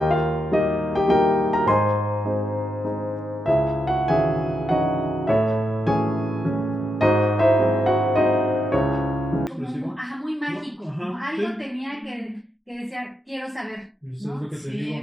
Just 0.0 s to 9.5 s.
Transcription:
0.00 1.64 D#2 medium
0.00 0.10 G4 medium
0.00 0.10 D#5 medium
0.00 0.11 G5 medium
0.10 0.50 F4 medium
0.10 0.50 A#4 medium
0.10 0.50 F5 medium
0.52 1.06 G3 soft
0.52 1.07 A#3 soft
0.52 1.07 D#4 medium
0.52 0.93 G4 medium
0.52 0.97 D#5 medium
0.95 1.09 G4 medium
0.95 1.08 G5 medium
1.08 1.65 G3 soft
1.08 1.65 A#3 soft
1.08 1.66 D#4 medium
1.08 1.51 G4 medium
1.08 1.51 A#4 medium
1.08 1.55 G5 medium
1.53 1.68 A#4 medium
1.53 1.68 A#5 medium
1.66 3.42 G#2 medium
1.66 3.13 C5 medium
1.66 3.13 D#5 medium
1.66 3.13 G#5 medium
1.66 3.12 C6 medium
2.24 2.83 G#3 soft
2.24 2.83 C4 soft
2.24 2.83 D#4 soft
2.84 3.44 G#3 soft
2.84 3.45 C4 soft
2.84 3.45 D#4 soft
3.46 5.25 C#2 medium
3.46 3.86 E4 medium
3.46 3.86 G#4 soft
3.46 3.89 E5 medium
3.87 4.09 F#4 medium
3.87 4.10 F#5 medium
4.08 4.69 D#3 soft
4.08 4.68 E3 soft
4.08 4.69 C#4 soft
4.08 4.67 G#4 medium
4.08 4.67 E5 medium
4.08 4.66 G#5 medium
4.69 5.27 E3 soft
4.69 5.27 C#4 soft
4.69 5.27 D#4 soft
4.69 5.25 F#4 medium
4.69 5.25 D#5 medium
4.69 5.30 F#5 medium
5.27 6.97 A2 medium
5.27 5.83 E4 medium
5.27 5.83 A4 medium
5.27 5.83 C#5 medium
5.27 5.88 E5 medium
5.86 6.43 E3 soft
5.86 6.43 A3 soft
5.86 6.43 C#4 medium
5.86 6.70 G#4 medium
5.86 6.70 C#5 medium
5.86 6.69 G#5 medium
6.45 7.00 E3 soft
6.45 7.00 A3 soft
6.45 7.00 C#4 medium
7.01 8.69 G#2 medium
7.01 7.37 D#4 medium
7.01 7.37 F#4 medium
7.01 7.37 C5 medium
7.01 7.40 D#5 medium
7.39 7.85 E4 medium
7.39 7.85 C5 medium
7.39 7.89 E5 medium
7.59 8.14 F#3 soft
7.59 8.14 G#3 soft
7.59 8.14 C4 medium
7.86 8.14 F#4 medium
7.86 8.16 F#5 medium
8.15 8.71 F#3 soft
8.15 8.72 G#3 soft
8.15 8.72 C4 medium
8.15 8.70 D#4 medium
8.15 8.70 C5 medium
8.15 8.75 D#5 medium
8.72 9.47 C#2 medium
8.72 9.32 C#4 medium
8.72 9.47 E4 soft
8.72 9.47 G#4 soft
8.72 9.47 C#5 medium
9.32 9.47 E3 soft
9.32 9.47 G#3 soft
9.32 9.47 C#4 soft

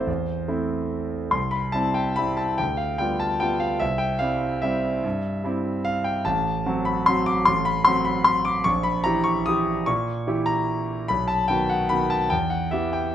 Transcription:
0.00 0.10 C4 soft
0.00 0.10 E4 soft
0.00 1.32 C5 medium
0.00 0.10 D5 medium
0.00 0.10 E5 medium
0.07 0.47 E2 soft
0.48 1.28 A3 soft
0.48 1.28 C4 soft
0.48 1.29 E4 soft
1.31 1.73 C2 medium
1.31 1.52 C6 medium
1.51 1.73 B5 medium
1.72 2.14 G3 soft
1.72 2.14 C4 soft
1.72 2.14 E4 soft
1.72 1.95 A5 medium
1.94 2.17 G5 medium
2.16 2.55 G3 soft
2.16 2.55 C4 soft
2.16 2.56 E4 soft
2.16 2.38 B5 medium
2.37 2.58 A5 medium
2.58 2.99 D2 medium
2.58 2.79 G5 medium
2.77 2.99 F5 medium
2.98 3.37 G3 soft
2.98 3.38 B3 soft
2.98 3.38 F4 soft
2.98 3.20 G5 medium
3.20 3.41 A5 medium
3.40 3.77 G3 soft
3.40 3.77 B3 soft
3.40 3.78 F4 soft
3.40 3.61 G5 medium
3.60 3.80 F5 medium
3.80 4.20 C2 medium
3.80 4.00 E5 medium
3.98 4.20 G5 medium
4.19 4.59 G3 soft
4.19 4.59 C4 soft
4.19 4.60 E4 medium
4.19 4.62 F5 medium
4.62 5.00 G3 soft
4.62 5.00 C4 soft
4.62 5.00 E4 soft
4.62 5.85 E5 medium
5.04 5.43 G2 medium
5.44 6.22 G3 soft
5.44 6.22 C4 soft
5.44 6.23 E4 medium
5.85 6.06 F5 medium
6.04 6.25 G5 medium
6.25 6.65 A1 medium
6.25 6.86 A5 medium
6.66 7.04 F#3 medium
6.66 7.03 C4 medium
6.66 7.04 F#4 medium
6.85 7.07 B5 medium
7.06 7.43 F#3 soft
7.06 7.43 C4 soft
7.06 7.44 F#4 medium
7.06 7.27 C6 medium
7.26 7.46 D6 medium
7.45 7.85 A1 medium
7.45 7.66 C6 medium
7.65 7.86 B5 medium
7.85 8.63 F#3 medium
7.85 8.63 C4 medium
7.85 8.63 F#4 medium
7.85 8.06 C6 medium
8.05 8.26 B5 medium
8.24 8.46 C6 medium
8.45 8.66 D6 medium
8.64 9.05 A#1 medium
8.64 8.85 C#6 medium
8.83 9.05 B5 medium
9.04 9.43 E3 soft
9.04 9.43 E4 soft
9.04 9.43 G4 medium
9.04 9.25 A#5 medium
9.24 9.46 C#6 medium
9.46 9.84 E3 soft
9.46 9.84 E4 medium
9.46 9.84 G4 medium
9.46 9.86 D#6 medium
9.86 10.26 A#2 medium
9.86 10.47 C#6 medium
10.27 11.05 E3 soft
10.27 11.05 E4 soft
10.27 11.05 G4 medium
10.46 10.68 A#5 medium
11.08 11.48 B1 medium
11.08 11.28 B5 medium
11.28 11.48 A5 medium
11.48 11.86 D#3 soft
11.48 11.87 B3 soft
11.48 11.87 F#4 soft
11.48 11.69 G5 medium
11.70 11.90 F#5 medium
11.89 12.27 D#3 soft
11.89 12.27 B3 soft
11.89 12.27 F#4 soft
11.89 12.10 B5 medium
12.10 12.30 A5 medium
12.30 12.71 E2 medium
12.30 12.51 G5 medium
12.50 12.72 F#5 medium
12.71 13.12 E3 soft
12.71 13.13 B3 soft
12.71 13.13 G4 soft
12.71 12.93 E5 medium
12.93 13.14 G5 medium

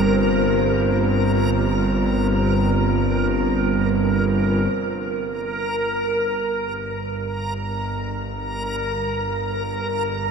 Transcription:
0.00 4.72 G1 medium
0.00 4.72 G2 medium
0.00 4.73 G3 medium
0.00 4.74 C4 medium
0.00 4.74 F4 medium
0.00 4.68 A#4 medium
0.00 4.74 C5 medium
4.69 10.30 G2 medium
4.69 10.30 A#4 medium
4.73 10.30 G1 medium

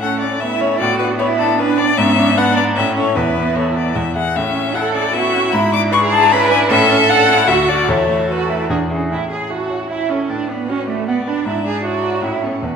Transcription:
0.00 0.78 A2 medium
0.00 0.41 A3 medium
0.00 0.14 C#4 medium
0.00 0.39 C#4 medium
0.00 0.34 A4 medium
0.00 0.19 F#5 loud
0.20 0.54 C#4 medium
0.20 0.41 D5 medium
0.40 0.83 A3 medium
0.40 0.62 B3 medium
0.40 0.82 E4 medium
0.40 0.62 E5 loud
0.60 0.81 C#4 medium
0.60 0.78 C#5 loud
0.79 1.95 A2 medium
0.79 1.98 B3 medium
0.79 1.19 F#4 medium
0.79 0.98 D5 loud
0.98 1.32 D4 medium
0.98 1.06 B4 loud
1.19 1.58 E4 loud
1.19 1.51 B4 medium
1.19 1.27 C#5 loud
1.38 1.71 D4 medium
1.38 1.60 A4 loud
1.59 1.79 C#4 medium
1.59 1.97 D4 loud
1.59 1.79 B4 loud
1.78 1.98 D4 medium
1.78 1.99 D5 loud
1.98 2.74 G#2 medium
1.98 2.38 B3 medium
1.98 2.39 C#4 loud
1.98 2.39 E5 loud
2.18 2.49 D4 medium
2.37 2.75 B3 loud
2.37 2.78 D4 medium
2.37 2.68 B4 medium
2.37 2.55 F#5 loud
2.56 2.76 D4 medium
2.56 2.64 D5 loud
2.76 3.15 A2 medium
2.76 3.18 C#4 loud
2.76 3.16 C#4 medium
2.76 2.95 E5 loud
2.97 3.14 E4 medium
2.97 3.14 A4 medium
2.97 3.17 C#5 loud
3.15 3.94 E2 medium
3.15 3.94 B3 medium
3.15 4.16 E4 medium
3.15 3.57 B4 loud
3.36 3.68 B3 medium
3.55 3.88 A4 medium
3.55 3.75 C#5 medium
3.76 3.96 B3 medium
3.76 3.97 D5 medium
3.95 4.34 E2 medium
3.95 4.03 G#3 medium
3.95 4.15 E5 medium
4.16 4.34 E4 medium
4.16 4.34 G#4 medium
4.16 4.38 F#5 loud
4.35 5.50 A2 medium
4.35 4.77 C#4 medium
4.35 4.76 E5 loud
4.56 4.87 C#4 medium
4.74 5.92 E4 medium
4.74 5.06 A4 medium
4.74 5.14 A4 medium
4.74 4.93 F#5 loud
4.94 5.26 C#4 medium
4.94 5.15 D5 loud
5.14 5.34 B3 medium
5.14 5.56 F#4 loud
5.14 5.54 E5 loud
5.34 5.53 C#4 medium
5.52 6.67 G#2 medium
5.52 5.94 E4 medium
5.52 5.72 B5 loud
5.73 6.04 D4 medium
5.73 5.81 D6 loud
5.92 6.72 E4 medium
5.92 6.34 G#4 loud
5.92 6.23 B4 medium
5.92 6.00 C#6 loud
6.12 6.43 D4 medium
6.12 6.33 A5 loud
6.31 6.51 C#4 medium
6.31 6.71 B4 loud
6.31 6.50 B5 loud
6.51 6.70 D4 medium
6.51 6.59 G#5 loud
6.70 7.46 A2 loud
6.70 6.89 C#4 loud
6.70 7.47 A4 loud
6.70 7.11 E5 loud
6.90 7.21 C#4 medium
6.90 6.98 C#4 loud
7.09 7.30 D4 loud
7.09 7.40 A4 medium
7.09 7.49 F#5 loud
7.28 7.48 C#4 medium
7.28 7.49 E4 loud
7.47 7.87 D2 medium
7.47 7.89 F#4 medium
7.47 7.90 F#4 loud
7.47 7.70 E5 loud
7.68 7.86 F#4 medium
7.68 7.86 A4 medium
7.68 7.90 D5 loud
7.88 8.68 E2 medium
7.88 8.25 E4 medium
7.88 8.69 A4 medium
7.88 8.32 C#5 loud
8.09 8.42 A3 medium
8.28 8.51 F#4 loud
8.28 8.61 A4 medium
8.28 8.71 B4 medium
8.50 8.70 A3 medium
8.50 8.69 E4 medium
8.70 9.10 E2 medium
8.70 8.78 D4 medium
8.70 8.78 G#4 medium
8.90 9.10 C#4 medium
8.90 9.09 E4 medium
8.90 9.09 G#4 medium
9.10 10.26 A2 soft
9.10 9.29 E4 medium
9.10 9.30 E4 medium
9.30 9.62 C#4 soft
9.30 9.51 G#4 medium
9.30 9.52 G#4 medium
9.50 9.82 E4 soft
9.50 9.90 F#4 medium
9.50 9.89 F#4 medium
9.50 9.88 A4 soft
9.70 10.02 C#5 soft
9.90 10.11 E4 medium
9.90 10.12 E4 medium
9.90 10.31 C#5 medium
9.90 10.22 E5 soft
10.09 10.31 C#4 medium
10.09 10.32 C#4 medium
10.09 10.30 A4 soft
10.29 11.42 A2 medium
10.29 10.49 D4 medium
10.29 10.51 D4 medium
10.29 11.07 B4 medium
10.49 10.57 B3 medium
10.49 10.70 B3 medium
10.49 10.80 D4 soft
10.69 10.88 C#4 medium
10.69 11.00 F#4 soft
10.87 11.10 A3 medium
10.87 11.07 A3 medium
10.87 11.19 D5 soft
11.08 11.16 B3 medium
11.08 11.29 B3 medium
11.08 11.47 D5 medium
11.08 11.38 F#5 medium
11.27 11.46 D4 medium
11.27 11.46 B4 soft
11.45 12.21 G#2 medium
11.45 12.25 D4 medium
11.45 11.55 E4 medium
11.45 11.83 E5 medium
11.64 11.95 D4 soft
11.64 11.84 G#4 medium
11.84 12.15 E4 soft
11.84 12.25 F#4 medium
11.84 12.63 C#5 medium
12.03 12.23 D5 soft
12.22 12.61 A2 medium
12.22 12.43 C#4 medium
12.22 12.44 E4 medium
12.42 12.51 B3 soft
12.42 12.66 C#4 medium
12.42 12.60 E4 soft
12.42 12.60 A4 soft
12.61 12.75 E2 medium
12.61 12.75 A3 soft
12.61 12.75 B3 medium
12.61 12.75 B4 medium

